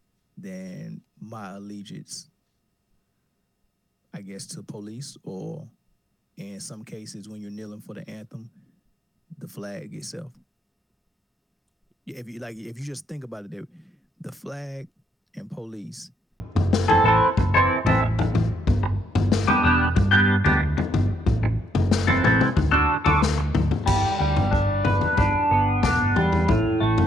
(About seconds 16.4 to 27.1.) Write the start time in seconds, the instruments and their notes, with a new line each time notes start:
16.55 picked electric bass F#1, floor tom
16.73 snare
16.88 clean electric guitar E3 C4 E4 A4, floor tom
17.04 picked electric bass A1, clean electric guitar E3 C4 E4 A4
17.37 picked electric bass F#1, muted clean electric guitar stroke, kick, floor tom
17.54 clean electric guitar E3 C4 E4 A4
17.85 picked electric bass A1, clean electric guitar E3 C4 E4 A4, floor tom
18.03 muted clean electric guitar stroke
18.19 muted clean electric guitar stroke, floor tom
18.34 picked electric bass A1, floor tom
18.67 picked electric bass G1, kick, floor tom
18.83 muted clean electric guitar stroke
19.15 picked electric bass G1, floor tom
19.32 snare
19.47 clean electric guitar G3 B3 D4 G4, floor tom
19.63 picked electric bass E1, clean electric guitar G3 B3 D4 G4
19.95 picked electric bass G2, muted clean electric guitar stroke, kick, floor tom
20.11 clean electric guitar G3 B3 D4 G4
20.44 picked electric bass D2, clean electric guitar G3 B3 D4 G4, floor tom
20.61 muted clean electric guitar stroke
20.77 muted clean electric guitar stroke, floor tom
20.94 picked electric bass G1, floor tom
21.26 picked electric bass A1, kick, floor tom
21.43 muted clean electric guitar stroke
21.75 picked electric bass F#1, floor tom
21.91 snare
22.07 clean electric guitar E3 C4 E4 A4, floor tom
22.24 picked electric bass A1, clean electric guitar E3 C4 E4 A4, mid tom
22.41 mid tom
22.56 picked electric bass D2, muted clean electric guitar stroke, kick, floor tom
22.71 clean electric guitar D3 D4 F#4 A4
23.05 picked electric bass D2, clean electric guitar D3 D4 F#4 A4, floor tom
23.21 muted clean electric guitar stroke, snare
23.38 muted clean electric guitar stroke
23.55 picked electric bass D2, mid tom
23.71 floor tom
23.86 picked electric bass G1, clean electric guitar G3, kick, floor tom, crash
24.19 picked electric bass D2, clean electric guitar G3
24.36 picked electric bass G1, floor tom
24.51 clean electric guitar D4, kick
24.85 picked electric bass G1, clean electric guitar B4, floor tom
25.01 floor tom
25.17 picked electric bass G1, clean electric guitar D4, kick, floor tom
25.51 picked electric bass G1, clean electric guitar B3
25.83 picked electric bass E1, clean electric guitar D4, kick, snare, floor tom, mid tom
26.01 picked electric bass G1
26.16 picked electric bass E2, clean electric guitar G3, floor tom
26.32 floor tom
26.49 picked electric bass A1, clean electric guitar A2, kick, floor tom
26.80 picked electric bass A1, clean electric guitar A3
26.98 picked electric bass F#1, floor tom